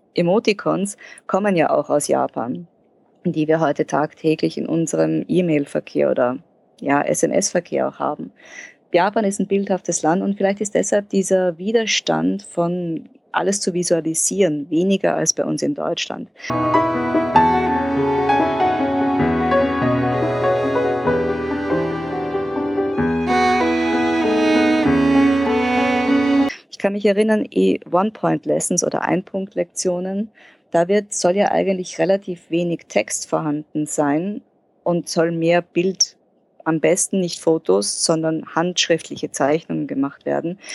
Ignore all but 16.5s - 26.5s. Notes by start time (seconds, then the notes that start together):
Already playing: E2 B2 E3 B3 D#4 E4 B4 G#5 C#6
16.53 D#4
16.74 E4 B5
16.94 B3
17.14 E4
17.35 E2 C#4 F#4 A4 A5
17.54 F#4
17.68 C#4
17.75 C#4
17.96 C#3
18.18 F#4
18.29 G#5
18.40 E4
18.59 D#4 F#4 F#5
18.79 C#4
18.92 C#4
19.01 F#4
19.19 E2 B3 B4
19.40 F#4
19.51 C#5
19.61 C#4
19.81 B2 C#4 D#5
20.02 F#4
20.14 G#4
20.22 E4
20.42 F#4 C#5
20.63 C#4
20.75 B4
20.84 F#4
21.05 E2 D4 G4 B4 D5
21.28 G4
21.51 D4
21.70 E3 C5
21.91 G4
22.12 F#4
22.34 G4
22.56 D4
22.77 G4
22.98 E2 B3 G#4 G#5
23.28 B3 F#4
23.60 E4 B4
23.93 B3
24.21 A3 D#4
24.55 B3
24.85 E2 C#4 A4 F#5
25.15 C#4
25.46 B3 A4
25.77 C#4
26.08 B3 C#4
26.39 C#4